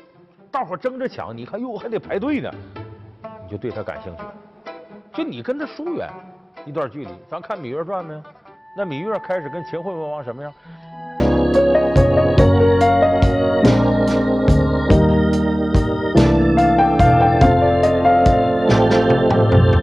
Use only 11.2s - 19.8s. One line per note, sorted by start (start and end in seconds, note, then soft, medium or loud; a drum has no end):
11.20 11.91 C#2 medium
11.20 11.67 F3 soft
11.20 12.35 F3 medium
11.20 11.67 B3 soft
11.20 12.37 B3 medium
11.20 13.61 C#4 medium
11.20 11.68 D#4 medium
11.20 12.37 G#4 medium
11.54 11.76 C#5 medium
11.54 closed hi-hat soft
11.75 11.96 D#5 medium
11.96 12.34 F1 medium
11.96 12.18 C#5 medium
11.96 kick medium
11.96 closed hi-hat medium
12.17 12.38 D#5 medium
12.36 13.60 F#1 loud
12.36 13.59 F#3 soft
12.36 13.63 F#3 medium
12.36 13.59 A#3 soft
12.36 13.63 A#3 medium
12.36 13.60 C#4 medium
12.36 16.12 A#4 medium
12.36 12.60 C#5 medium
12.36 kick loud
12.36 closed hi-hat medium
12.60 12.81 A#4 medium
12.80 13.02 F5 medium
12.80 closed hi-hat medium
13.02 13.81 D#5 medium
13.22 kick loud
13.22 closed hi-hat medium
13.63 14.44 A#1 medium
13.63 14.85 G#3 medium
13.63 14.89 G#3 medium
13.63 14.85 C4 soft
13.63 14.89 C4 medium
13.63 14.86 D4 medium
13.63 14.89 D4 medium
13.63 snare loud
13.63 closed hi-hat medium
14.07 snare soft
14.07 closed hi-hat soft
14.48 14.86 D2 medium
14.48 kick medium
14.48 closed hi-hat medium
14.89 16.12 D#2 loud
14.89 15.45 G3 medium
14.89 16.15 G3 medium
14.89 15.45 A#3 medium
14.89 15.45 D#4 medium
14.89 16.16 D#4 medium
14.89 kick loud
14.89 closed hi-hat medium
15.33 closed hi-hat medium
15.74 kick medium
15.74 closed hi-hat medium
16.14 16.96 C2 loud
16.14 17.37 E3 medium
16.14 17.41 E3 medium
16.14 17.37 A3 soft
16.14 17.38 A#3 soft
16.14 17.40 D4 medium
16.14 17.38 D4 medium
16.14 19.83 A4 medium
16.14 snare loud
16.14 closed hi-hat medium
16.57 16.79 F5 medium
16.57 closed hi-hat soft
16.78 16.98 G5 medium
16.99 17.38 E1 medium
16.99 17.21 F5 medium
16.99 kick medium
16.99 closed hi-hat medium
17.21 17.42 G5 medium
17.41 18.64 F1 medium
17.41 19.83 F3 medium
17.41 18.64 F3 medium
17.41 19.83 A3 medium
17.41 18.64 A3 soft
17.41 18.69 C4 medium
17.41 18.65 C4 medium
17.41 17.63 F5 loud
17.41 kick loud
17.41 closed hi-hat medium
17.61 17.84 D5 medium
17.83 18.05 D#5 medium
17.83 closed hi-hat medium
18.05 18.85 F5 medium
18.25 kick loud
18.25 closed hi-hat medium
18.69 19.49 A1 medium
18.69 19.83 C4 medium
18.69 19.83 G4 medium
18.69 snare medium
18.90 snare soft
19.10 high tom medium
19.31 mid tom medium
19.52 19.83 B1 medium
19.52 mid tom medium
19.73 floor tom medium